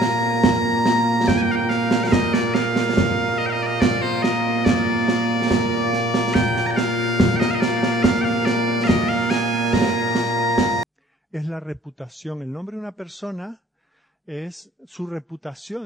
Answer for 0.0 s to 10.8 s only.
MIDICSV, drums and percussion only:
0, 0, Header, 1, 2, 480
1, 0, Start_track
1, 0, Key_signature, -2, "major"
1, 0, Tempo, 845070
1, 1209, Time_signature, 3, 2, 24, 8
1, 6153, End_track
2, 0, Start_track
2, 0, Title_t, "Drums"
2, 9, Note_on_c, 9, 38, 82
2, 66, Note_off_c, 9, 38, 0
2, 247, Note_on_c, 9, 35, 60
2, 247, Note_on_c, 9, 38, 101
2, 304, Note_off_c, 9, 35, 0
2, 304, Note_off_c, 9, 38, 0
2, 486, Note_on_c, 9, 38, 83
2, 543, Note_off_c, 9, 38, 0
2, 727, Note_on_c, 9, 35, 68
2, 727, Note_on_c, 9, 38, 100
2, 784, Note_off_c, 9, 35, 0
2, 784, Note_off_c, 9, 38, 0
2, 967, Note_on_c, 9, 38, 32
2, 1024, Note_off_c, 9, 38, 0
2, 1085, Note_on_c, 9, 38, 91
2, 1142, Note_off_c, 9, 38, 0
2, 1206, Note_on_c, 9, 35, 61
2, 1206, Note_on_c, 9, 38, 109
2, 1263, Note_off_c, 9, 35, 0
2, 1263, Note_off_c, 9, 38, 0
2, 1327, Note_on_c, 9, 38, 74
2, 1384, Note_off_c, 9, 38, 0
2, 1447, Note_on_c, 9, 38, 75
2, 1503, Note_off_c, 9, 38, 0
2, 1568, Note_on_c, 9, 38, 70
2, 1625, Note_off_c, 9, 38, 0
2, 1689, Note_on_c, 9, 35, 60
2, 1689, Note_on_c, 9, 38, 98
2, 1745, Note_off_c, 9, 35, 0
2, 1745, Note_off_c, 9, 38, 0
2, 2168, Note_on_c, 9, 35, 57
2, 2168, Note_on_c, 9, 38, 103
2, 2225, Note_off_c, 9, 35, 0
2, 2225, Note_off_c, 9, 38, 0
2, 2408, Note_on_c, 9, 38, 74
2, 2465, Note_off_c, 9, 38, 0
2, 2648, Note_on_c, 9, 35, 59
2, 2648, Note_on_c, 9, 38, 94
2, 2705, Note_off_c, 9, 35, 0
2, 2705, Note_off_c, 9, 38, 0
2, 2887, Note_on_c, 9, 38, 68
2, 2944, Note_off_c, 9, 38, 0
2, 3128, Note_on_c, 9, 35, 55
2, 3128, Note_on_c, 9, 38, 96
2, 3184, Note_off_c, 9, 35, 0
2, 3184, Note_off_c, 9, 38, 0
2, 3370, Note_on_c, 9, 38, 32
2, 3426, Note_off_c, 9, 38, 0
2, 3489, Note_on_c, 9, 38, 80
2, 3546, Note_off_c, 9, 38, 0
2, 3608, Note_on_c, 9, 35, 61
2, 3608, Note_on_c, 9, 38, 94
2, 3665, Note_off_c, 9, 35, 0
2, 3665, Note_off_c, 9, 38, 0
2, 3729, Note_on_c, 9, 38, 30
2, 3786, Note_off_c, 9, 38, 0
2, 3848, Note_on_c, 9, 38, 75
2, 3905, Note_off_c, 9, 38, 0
2, 4088, Note_on_c, 9, 35, 69
2, 4088, Note_on_c, 9, 38, 102
2, 4145, Note_off_c, 9, 35, 0
2, 4145, Note_off_c, 9, 38, 0
2, 4211, Note_on_c, 9, 38, 79
2, 4268, Note_off_c, 9, 38, 0
2, 4329, Note_on_c, 9, 38, 84
2, 4386, Note_off_c, 9, 38, 0
2, 4448, Note_on_c, 9, 38, 68
2, 4505, Note_off_c, 9, 38, 0
2, 4567, Note_on_c, 9, 35, 58
2, 4567, Note_on_c, 9, 38, 101
2, 4624, Note_off_c, 9, 35, 0
2, 4624, Note_off_c, 9, 38, 0
2, 4809, Note_on_c, 9, 38, 74
2, 4866, Note_off_c, 9, 38, 0
2, 5050, Note_on_c, 9, 35, 57
2, 5050, Note_on_c, 9, 38, 90
2, 5106, Note_off_c, 9, 35, 0
2, 5106, Note_off_c, 9, 38, 0
2, 5288, Note_on_c, 9, 38, 69
2, 5345, Note_off_c, 9, 38, 0
2, 5527, Note_on_c, 9, 35, 56
2, 5527, Note_on_c, 9, 38, 88
2, 5584, Note_off_c, 9, 35, 0
2, 5584, Note_off_c, 9, 38, 0
2, 5766, Note_on_c, 9, 38, 65
2, 5822, Note_off_c, 9, 38, 0
2, 6009, Note_on_c, 9, 35, 50
2, 6009, Note_on_c, 9, 38, 88
2, 6065, Note_off_c, 9, 35, 0
2, 6065, Note_off_c, 9, 38, 0
2, 6153, End_track
0, 0, End_of_file